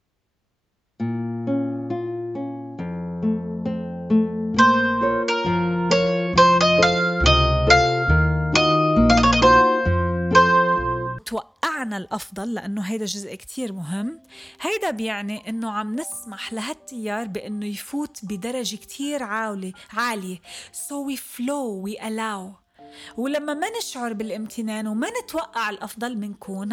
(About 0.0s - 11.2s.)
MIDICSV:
0, 0, Header, 1, 4, 480
1, 0, Start_track
1, 0, Key_signature, -5, "minor"
1, 0, Tempo, 909091
1, 539, Time_signature, 2, 2, 24, 8
1, 1013, Tempo, 882353
1, 4853, Tempo, 903614
1, 6026, End_track
2, 0, Start_track
2, 0, Title_t, "Mandolin"
2, 0, Program_c, 0, 25
2, 2464, Note_on_c, 0, 72, 64
2, 2804, Note_off_c, 0, 72, 0
2, 2843, Note_on_c, 0, 70, 59
2, 3184, Note_off_c, 0, 70, 0
2, 3186, Note_on_c, 0, 73, 71
2, 3407, Note_off_c, 0, 73, 0
2, 3438, Note_on_c, 0, 72, 73
2, 3541, Note_off_c, 0, 72, 0
2, 3563, Note_on_c, 0, 75, 81
2, 3675, Note_off_c, 0, 75, 0
2, 3682, Note_on_c, 0, 77, 87
2, 3895, Note_off_c, 0, 77, 0
2, 3918, Note_on_c, 0, 75, 89
2, 4155, Note_off_c, 0, 75, 0
2, 4159, Note_on_c, 0, 77, 86
2, 4600, Note_off_c, 0, 77, 0
2, 4623, Note_on_c, 0, 75, 92
2, 4913, Note_off_c, 0, 75, 0
2, 4916, Note_on_c, 0, 77, 72
2, 4955, Note_off_c, 0, 77, 0
2, 4957, Note_on_c, 0, 75, 70
2, 4986, Note_off_c, 0, 75, 0
2, 4988, Note_on_c, 0, 73, 66
2, 5036, Note_off_c, 0, 73, 0
2, 5038, Note_on_c, 0, 75, 70
2, 5087, Note_off_c, 0, 75, 0
2, 5089, Note_on_c, 0, 72, 69
2, 5575, Note_off_c, 0, 72, 0
2, 5582, Note_on_c, 0, 72, 63
2, 6026, Note_off_c, 0, 72, 0
2, 6026, End_track
3, 0, Start_track
3, 0, Title_t, "Nylon-string guitar"
3, 0, Program_c, 1, 24
3, 526, Note_on_c, 1, 46, 44
3, 776, Note_on_c, 1, 61, 34
3, 1004, Note_off_c, 1, 61, 0
3, 1004, Note_on_c, 1, 65, 45
3, 1238, Note_off_c, 1, 65, 0
3, 1248, Note_on_c, 1, 61, 42
3, 1457, Note_off_c, 1, 46, 0
3, 1478, Note_off_c, 1, 61, 0
3, 1485, Note_on_c, 1, 41, 45
3, 1723, Note_on_c, 1, 57, 40
3, 1954, Note_off_c, 1, 57, 0
3, 1957, Note_on_c, 1, 60, 47
3, 2193, Note_off_c, 1, 60, 0
3, 2199, Note_on_c, 1, 57, 50
3, 2425, Note_off_c, 1, 41, 0
3, 2439, Note_off_c, 1, 57, 0
3, 2452, Note_on_c, 1, 58, 46
3, 2694, Note_on_c, 1, 65, 34
3, 2701, Note_on_c, 1, 70, 34
3, 2703, Note_on_c, 1, 73, 42
3, 2927, Note_off_c, 1, 58, 0
3, 2939, Note_on_c, 1, 53, 58
3, 3084, Note_off_c, 1, 65, 0
3, 3088, Note_off_c, 1, 70, 0
3, 3089, Note_off_c, 1, 73, 0
3, 3177, Note_on_c, 1, 65, 42
3, 3182, Note_on_c, 1, 70, 38
3, 3184, Note_on_c, 1, 73, 53
3, 3371, Note_off_c, 1, 65, 0
3, 3374, Note_off_c, 1, 70, 0
3, 3374, Note_off_c, 1, 73, 0
3, 3407, Note_off_c, 1, 53, 0
3, 3426, Note_on_c, 1, 53, 52
3, 3659, Note_on_c, 1, 72, 41
3, 3663, Note_on_c, 1, 65, 39
3, 3663, Note_on_c, 1, 69, 35
3, 3888, Note_off_c, 1, 53, 0
3, 3906, Note_on_c, 1, 48, 65
3, 4043, Note_off_c, 1, 72, 0
3, 4044, Note_off_c, 1, 69, 0
3, 4045, Note_off_c, 1, 65, 0
3, 4139, Note_on_c, 1, 65, 46
3, 4142, Note_on_c, 1, 69, 44
3, 4142, Note_on_c, 1, 72, 47
3, 4328, Note_off_c, 1, 65, 0
3, 4329, Note_off_c, 1, 72, 0
3, 4330, Note_off_c, 1, 69, 0
3, 4364, Note_off_c, 1, 48, 0
3, 4372, Note_on_c, 1, 51, 62
3, 4608, Note_on_c, 1, 63, 39
3, 4614, Note_on_c, 1, 65, 37
3, 4614, Note_on_c, 1, 66, 47
3, 4836, Note_off_c, 1, 51, 0
3, 4844, Note_on_c, 1, 58, 62
3, 4993, Note_off_c, 1, 63, 0
3, 4996, Note_off_c, 1, 65, 0
3, 4996, Note_off_c, 1, 66, 0
3, 5083, Note_on_c, 1, 63, 40
3, 5086, Note_on_c, 1, 65, 40
3, 5088, Note_on_c, 1, 66, 47
3, 5278, Note_off_c, 1, 63, 0
3, 5279, Note_off_c, 1, 65, 0
3, 5280, Note_off_c, 1, 66, 0
3, 5311, Note_off_c, 1, 58, 0
3, 5318, Note_on_c, 1, 53, 57
3, 5559, Note_on_c, 1, 60, 37
3, 5563, Note_on_c, 1, 65, 37
3, 5568, Note_on_c, 1, 69, 43
3, 5790, Note_off_c, 1, 53, 0
3, 5949, Note_off_c, 1, 60, 0
3, 5950, Note_off_c, 1, 65, 0
3, 5954, Note_off_c, 1, 69, 0
3, 6026, End_track
4, 0, Start_track
4, 0, Title_t, "Upright bass"
4, 0, Program_c, 2, 32
4, 2441, Note_on_c, 2, 34, 68
4, 2763, Note_off_c, 2, 34, 0
4, 2932, Note_on_c, 2, 30, 74
4, 3248, Note_off_c, 2, 30, 0
4, 3414, Note_on_c, 2, 29, 75
4, 3728, Note_off_c, 2, 29, 0
4, 3888, Note_on_c, 2, 37, 84
4, 4200, Note_off_c, 2, 37, 0
4, 4364, Note_on_c, 2, 39, 76
4, 4677, Note_off_c, 2, 39, 0
4, 4846, Note_on_c, 2, 34, 84
4, 5159, Note_off_c, 2, 34, 0
4, 5322, Note_on_c, 2, 41, 72
4, 5637, Note_off_c, 2, 41, 0
4, 5808, Note_on_c, 2, 35, 72
4, 6026, Note_off_c, 2, 35, 0
4, 6026, End_track
0, 0, End_of_file